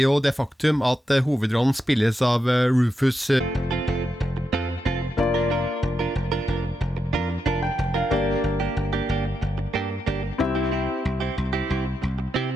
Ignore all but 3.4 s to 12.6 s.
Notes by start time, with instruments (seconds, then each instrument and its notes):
Already playing: grand piano A3 C4 F4 C5
3.40 clean electric guitar C4 F4 A4
3.55 slap bass F1, muted clean electric guitar stroke
3.71 clean electric guitar C4 F4 A4
3.87 slap bass F1, clean electric guitar C4 F4 A4
4.04 muted clean electric guitar stroke
4.20 slap bass F1, muted clean electric guitar stroke
4.37 muted clean electric guitar stroke
4.53 slap bass F2, clean electric guitar C4 F4 A4
4.69 muted clean electric guitar stroke
4.85 slap bass F1, clean electric guitar C4 F4 A4
5.02 muted clean electric guitar stroke
5.17 slap bass F1, grand piano A#3 D4 F4 D5, muted clean electric guitar stroke
5.34 clean electric guitar D4 F4 A#4
5.50 clean electric guitar D4 F4 A#4
5.83 slap bass F1, muted clean electric guitar stroke
5.99 clean electric guitar D4 F4 A#4
6.15 slap bass F1, muted clean electric guitar stroke
6.32 clean electric guitar D4 F4 A#4
6.48 slap bass F1, clean electric guitar D4 F4 A#4
6.65 muted clean electric guitar stroke
6.81 slap bass F1, muted clean electric guitar stroke
6.97 muted clean electric guitar stroke
7.13 slap bass F2, clean electric guitar D4 F4 A#4
7.30 muted clean electric guitar stroke
7.46 slap bass F1, clean electric guitar D4 F4 A#4, grand piano A5
7.62 grand piano G5, muted clean electric guitar stroke
7.78 slap bass F1, muted clean electric guitar stroke
7.94 clean electric guitar D4 F4 A#4, grand piano F5
8.10 slap bass G1, grand piano A#3 D4 G4 D5, clean electric guitar A#3 D4 G4
8.44 slap bass G1, muted clean electric guitar stroke
8.60 clean electric guitar A#3 D4 G4
8.76 slap bass G1, muted clean electric guitar stroke
8.93 clean electric guitar A#3 D4 G4
9.09 slap bass G1, clean electric guitar A#3 D4 G4
9.25 muted clean electric guitar stroke
9.41 slap bass G1, muted clean electric guitar stroke
9.58 muted clean electric guitar stroke
9.74 slap bass G2, clean electric guitar A#3 D4 G4
9.90 muted clean electric guitar stroke
10.06 slap bass G1, clean electric guitar A#3 D4 G4
10.23 muted clean electric guitar stroke
10.38 slap bass C2, grand piano C4 E4 G4 E5, muted clean electric guitar stroke
10.55 clean electric guitar C4 E4 G4
10.71 clean electric guitar C4 E4 G4
11.04 slap bass C2, muted clean electric guitar stroke
11.20 clean electric guitar C4 E4 G4
11.37 slap bass C2, muted clean electric guitar stroke
11.53 clean electric guitar C4 E4 G4
11.69 slap bass C2, clean electric guitar C4 E4 G4
11.86 muted clean electric guitar stroke
12.02 slap bass C2, muted clean electric guitar stroke
12.19 muted clean electric guitar stroke
12.34 slap bass C3, clean electric guitar C4 E4 G4
12.51 muted clean electric guitar stroke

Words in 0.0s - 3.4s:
jo det faktum at eh, hovedrollen spilles av eh, Rufus